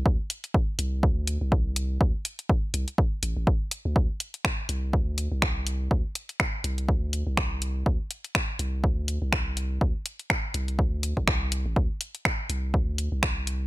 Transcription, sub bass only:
X:1
M:4/4
L:1/16
Q:"Swing 16ths" 1/4=123
K:C
V:1 name="Sub bass" clef=bass
D,, z4 z C,,2 D,,3 C,,4- C,, | D,, z4 z C,, z3 A,,, A,,, z3 D,, | D,, z4 z C,,2 D,,3 C,,4- C,, | D,, z4 z C,,2 D,,3 C,,4- C,, |
D,, z4 z C,,2 D,,3 C,,4- C,, | D,, z4 z C,,2 D,,3 C,,4 A,,, | D,, z4 z C,,2 D,,3 C,,4- C,, |]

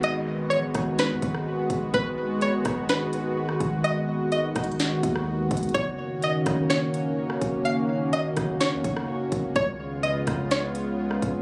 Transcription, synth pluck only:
X:1
M:4/4
L:1/8
Q:1/4=126
K:G#dor
V:1 name="Synth pluck"
d2 c2 B4 | B2 c2 B4 | d2 d2 z4 | c2 d2 c4 |
e2 d2 c4 | c2 d2 c4 |]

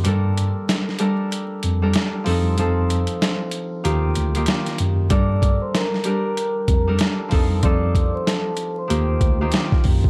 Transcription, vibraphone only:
X:1
M:4/4
L:1/16
Q:"Swing 16ths" 1/4=95
K:Gm
V:1 name="Vibraphone"
z16 | z16 | [dd']3 [cc'] [Bb]3 [Bb]4- [Bb] z4 | [dd']3 [cc'] [Aa]3 [cc']4- [cc'] z4 |]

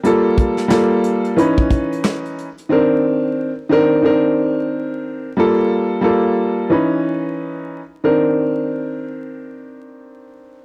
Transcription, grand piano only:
X:1
M:4/4
L:1/8
Q:"Swing 16ths" 1/4=90
K:Cm
V:1 name="Grand piano"
[G,B,F=A]2 [G,B,FA]2 [_F,_DE_c]3 z | [E,CDB]2 z [E,CDB] [E,CDB]4 | [G,B,F=A]2 [G,B,FA]2 [_F,_DE_c]3 z | [E,CDB]8 |]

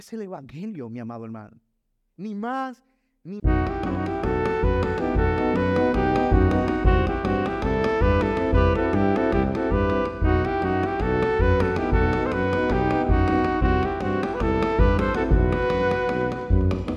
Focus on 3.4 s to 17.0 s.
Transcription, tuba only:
X:1
M:9/8
L:1/8
Q:3/8=106
K:none
V:1 name="Tuba" clef=bass
B,,,2 ^F,,2 B,,,2 F,,3 | B,,,2 ^F,,2 B,,,2 F,,3 | C,,2 G,,2 C,,2 G,,3 | C,,2 G,,2 C,,2 G,,3 |
B,,,2 ^F,,2 B,,,2 F,,3 | B,,,2 ^F,,2 B,,,2 F,,3 | C,,2 G,,2 C,,2 G,,3 | B,,,2 ^F,,2 B,,,2 F,,3 |]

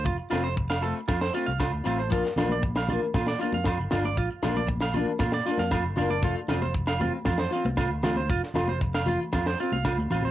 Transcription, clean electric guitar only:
X:1
M:4/4
L:1/16
Q:1/4=116
K:Bb
V:1 name="Clean electric guitar"
F z F c z f A z F c F f F z F c | F z F d z f F z F d F f F z F d | F z F d z f F z F d F f F z F d | F z F c z f F z F c F z F z F c |
F z F c z f F z F c F f F z F c |]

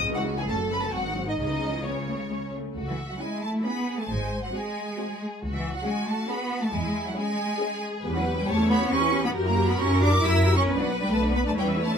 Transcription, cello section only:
X:1
M:3/4
L:1/16
Q:1/4=135
K:C#m
V:1 name="Cello section" clef=bass
C,,4 F,,4 G,,4 | C,8- C,2 z2 | z E,2 F, G,2 A,2 B,3 A, | G,3 F, G,6 z2 |
z E,2 F, G,2 A,2 B,3 A, | G,3 F, G,6 z2 | [K:Bm] z F,2 G, A,2 B,2 C3 B, | z ^A,2 B, C2 D2 E3 C |
z F,2 G, A,2 B, A, G,2 A,2 |]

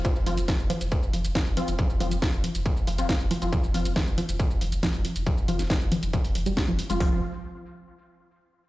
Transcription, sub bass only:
X:1
M:4/4
L:1/16
Q:1/4=138
K:Cphr
V:1 name="Sub bass" clef=bass
z F,,, F,,, F,,, z F,,, z F,,, z F,,, F,,, F,,, z F,,, z F,,, | z F,,, F,,, F,,, z F,,, z F,,, z F,,, F,,, F,,, z F,,, z F,,, | z F,,, F,,, F,,, z F,,, z F,,, z F,,, F,,, F,,, z F,,, z F,,, | z F,,, F,,, F,,, z F,,, z F,,, z F,,, F,,, F,,, z F,,, z F,,, |
F,,,2 z12 z2 |]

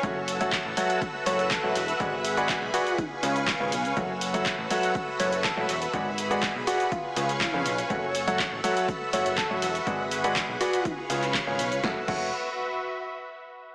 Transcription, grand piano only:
X:1
M:4/4
L:1/16
Q:1/4=122
K:F#m
V:1 name="Grand piano"
[F,FAcef] z2 [F,FAcef]2 z [F,FAcef]2 z2 [F,FAcef] z2 [F,FAcef] z2 | [G,FGBdf] z2 [G,FGBdf]2 z [FGBdf]2 z2 [C,^EGBc^e] z2 [C,EGBce] z2 | [F,FAcef] z2 [F,FAcef]2 z [F,FAcef]2 z2 [F,FAcef] z2 [F,FAcef] z2 | [G,FGBdf] z2 [G,FGBdf]2 z [FGBdf]2 z2 [C,^EGBc^e] z2 [C,EGBce] z2 |
[F,FAcef] z2 [F,FAcef]2 z [F,FAcef]2 z2 [F,FAcef] z2 [F,FAcef] z2 | [G,FGBdf] z2 [G,FGBdf]2 z [FGBdf]2 z2 [C,^EGBc^e] z2 [C,EGBce] z2 | [FAcef] z [FAcef]2 z12 |]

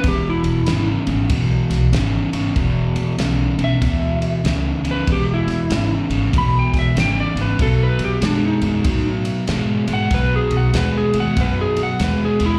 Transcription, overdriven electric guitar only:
X:1
M:4/4
L:1/8
Q:"Swing" 1/4=95
K:E
V:1 name="Overdriven electric guitar" clef=bass
[E,,B,,]2 [E,,C,] [E,,C,] [E,,B,,]2 [E,,C,] [E,,C,] | [E,,B,,]2 [E,,C,] [E,,C,] [E,,B,,]2 [E,,C,] [E,,C,] | [E,,B,,]2 [E,,C,] [E,,C,] [E,,B,,]2 [E,,C,] [E,,C,] | [B,,F,]2 [B,,G,] [B,,G,] [B,,F,]2 [B,,G,] [B,,G,] |
[B,,F,]2 [B,,G,] [B,,G,] [B,,F,]2 [B,,G,] [B,,G,] |]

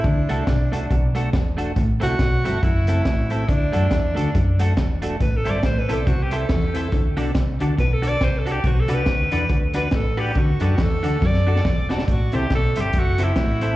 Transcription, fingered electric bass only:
X:1
M:4/4
L:1/8
Q:"Swing" 1/4=140
K:Ador
V:1 name="Fingered electric bass" clef=bass
D,, C,, B,,, C,, B,,,2 E,,,2 | A,,, C,, B,,, G,,, F,,,2 A,,,2 | D,, F,, E,, D,, F,,2 E,,,2 | A,,, G,,, A,,, B,,, C,,2 E,,2 |
D,, B,,, C,, D,, B,,,2 C,,2 | B,,, C,, D,, E,, D,,2 A,,,2 | D,, F,, E,, D,, F,,2 E,,,2 | A,,, C,, B,,, G,,, F,,,2 A,,,2 |]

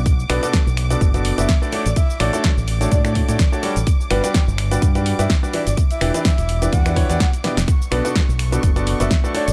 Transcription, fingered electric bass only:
X:1
M:4/4
L:1/16
Q:"Swing 16ths" 1/4=126
K:Bm
V:1 name="Fingered electric bass" clef=bass
B,,, z B,,, z2 B,,,2 z F,,,2 z F,,, z3 A,,, | z2 A,,, z2 A,,,2 z A,,2 z A,, z3 A,,, | z2 G,,, z2 G,,,2 z G,,2 z G,, z3 G,,, | z2 E,,, z2 E,,,2 z E,,2 z E,, z3 E,,, |
z2 B,,, z2 B,,,2 z F,,,2 z F,,, z3 A,,, |]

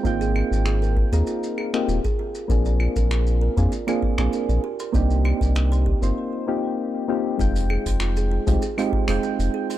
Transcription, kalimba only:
X:1
M:4/4
L:1/16
Q:1/4=98
K:Fdor
V:1 name="Kalimba"
F A F z A B F A F z A B F A F z | B d F B F z B d F B F z B d G c | G z c d G c G z8 z | F z A c F A F z A c F A F z A c |]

